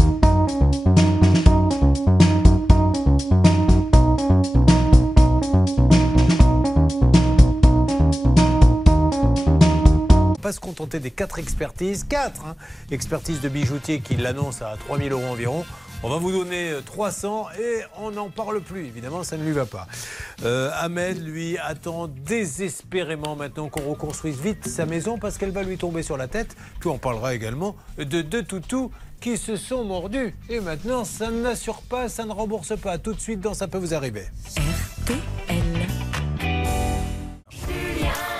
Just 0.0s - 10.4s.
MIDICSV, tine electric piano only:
0, 0, Header, 1, 2, 480
1, 0, Start_track
1, 0, Tempo, 493827
1, 222, Time_signature, 5, 3, 24, 8
1, 10081, End_track
2, 0, Start_track
2, 0, Title_t, "Tine electric piano"
2, 0, Program_c, 0, 4
2, 0, Note_on_c, 0, 63, 72
2, 156, Note_off_c, 0, 63, 0
2, 223, Note_on_c, 0, 63, 86
2, 431, Note_off_c, 0, 63, 0
2, 460, Note_on_c, 0, 61, 66
2, 878, Note_off_c, 0, 61, 0
2, 940, Note_on_c, 0, 63, 69
2, 1357, Note_off_c, 0, 63, 0
2, 1421, Note_on_c, 0, 63, 78
2, 1629, Note_off_c, 0, 63, 0
2, 1659, Note_on_c, 0, 61, 67
2, 2076, Note_off_c, 0, 61, 0
2, 2138, Note_on_c, 0, 63, 71
2, 2556, Note_off_c, 0, 63, 0
2, 2624, Note_on_c, 0, 63, 81
2, 2830, Note_off_c, 0, 63, 0
2, 2856, Note_on_c, 0, 61, 62
2, 3274, Note_off_c, 0, 61, 0
2, 3345, Note_on_c, 0, 63, 74
2, 3759, Note_off_c, 0, 63, 0
2, 3821, Note_on_c, 0, 63, 82
2, 4029, Note_off_c, 0, 63, 0
2, 4063, Note_on_c, 0, 61, 70
2, 4478, Note_off_c, 0, 61, 0
2, 4546, Note_on_c, 0, 63, 73
2, 4960, Note_off_c, 0, 63, 0
2, 5019, Note_on_c, 0, 63, 76
2, 5227, Note_off_c, 0, 63, 0
2, 5266, Note_on_c, 0, 61, 66
2, 5679, Note_off_c, 0, 61, 0
2, 5738, Note_on_c, 0, 63, 71
2, 6155, Note_off_c, 0, 63, 0
2, 6214, Note_on_c, 0, 63, 75
2, 6424, Note_off_c, 0, 63, 0
2, 6457, Note_on_c, 0, 61, 68
2, 6874, Note_off_c, 0, 61, 0
2, 6943, Note_on_c, 0, 63, 69
2, 7358, Note_off_c, 0, 63, 0
2, 7429, Note_on_c, 0, 63, 75
2, 7633, Note_off_c, 0, 63, 0
2, 7662, Note_on_c, 0, 61, 70
2, 8078, Note_off_c, 0, 61, 0
2, 8141, Note_on_c, 0, 63, 81
2, 8558, Note_off_c, 0, 63, 0
2, 8627, Note_on_c, 0, 63, 80
2, 8832, Note_off_c, 0, 63, 0
2, 8862, Note_on_c, 0, 61, 76
2, 9278, Note_off_c, 0, 61, 0
2, 9341, Note_on_c, 0, 63, 77
2, 9758, Note_off_c, 0, 63, 0
2, 9813, Note_on_c, 0, 63, 77
2, 10024, Note_off_c, 0, 63, 0
2, 10081, End_track
0, 0, End_of_file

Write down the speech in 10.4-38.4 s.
pas se contenter des quatre expertises. Quatre hein, expertises de bijoutier qui l'annoncent à 3000 euros environ. On va vous donner 300 et on n'en parle plus. Évidemment, ça ne lui va pas. Euh, Ahmed, lui, attend désespérément maintenant qu'on reconstruise vite sa maison parce qu'elle va lui tomber sur la tête. Puis on parlera également de deux toutous qui se sont mordus. Et maintenant, ça n'assure pas, ça ne rembourse pas. Tout de suite dans Ça peut vous arriver.